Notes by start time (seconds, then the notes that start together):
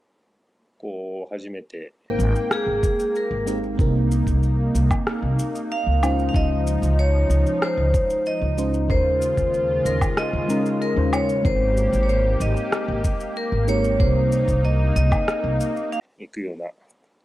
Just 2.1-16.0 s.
Already playing: G#3 A#3 C4 D#4 A#4 G5
2.19 G#1, shaker
2.36 shaker
2.51 G#4, cross-stick, shaker
2.67 G#1
2.83 kick, shaker
2.99 shaker
3.15 A#4, shaker
3.31 G#1
3.46 G#3 C4 D#4 G4 A#4, shaker
3.63 shaker
3.77 C2 A#3 C4 D#4 G4 A#4, kick, shaker
4.11 shaker
4.27 C2, kick, shaker
4.43 shaker
4.75 C2, shaker
4.91 kick, low woodblock, shaker
5.07 cross-stick, shaker
5.23 C2
5.39 shaker
5.55 shaker
5.71 F5, shaker
5.86 C#2
6.02 F3 G#3 C#4 D#4 F4 C5, low woodblock, shaker
6.19 shaker
6.29 F5
6.33 C#2 G#3 C#4 D#4 F4 D#5, kick, shaker
6.67 shaker
6.82 C#2, shaker
6.99 C#5, shaker
7.30 C#2, shaker
7.46 shaker
7.62 C5, cross-stick, shaker
7.77 C#2
7.94 kick, shaker
8.10 shaker
8.26 D#5, shaker
8.41 C#2
8.57 G#3 C#4 D#4 F4 C5, shaker
8.74 shaker
8.88 D#2 C#3 G#3 C#4 D#4 F4 A#4 C5, kick, shaker
9.22 shaker
9.37 D#2, kick, shaker
9.54 shaker
9.85 D#2 A#4, shaker
10.01 kick, low woodblock, shaker
10.17 D#5, cross-stick, shaker
10.33 D#2
10.48 G#3 C#4 D#4 F4 A#4, shaker
10.66 shaker
10.82 A#4, shaker
10.96 D#2 G#3 C#4 D#4 F4 C5
11.13 C#5, low woodblock, shaker
11.29 shaker
11.43 G#1 G#3 A#3 C4 D#4 G4 A#4 C5, kick, shaker
11.77 shaker
11.93 G#1, shaker
12.03 C#5
12.09 C5, shaker
12.40 G#1 D#5, shaker
12.57 shaker
12.73 cross-stick, shaker
12.88 G#1
13.04 kick, shaker
13.21 shaker
13.36 A#4, shaker
13.52 G#1
13.68 G#3 C4 D#4 G4 A#4 C#5, shaker
13.84 shaker
13.99 C2 A#3 C4 D#4 G4 A#4 C5, kick, shaker
14.32 shaker
14.48 C2, kick, shaker
14.64 D#5, shaker
14.96 C2 D#5, shaker
15.12 kick, low woodblock, shaker
15.28 cross-stick, shaker
15.44 C2
15.60 shaker
15.77 shaker
15.92 F5, shaker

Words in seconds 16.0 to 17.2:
行くような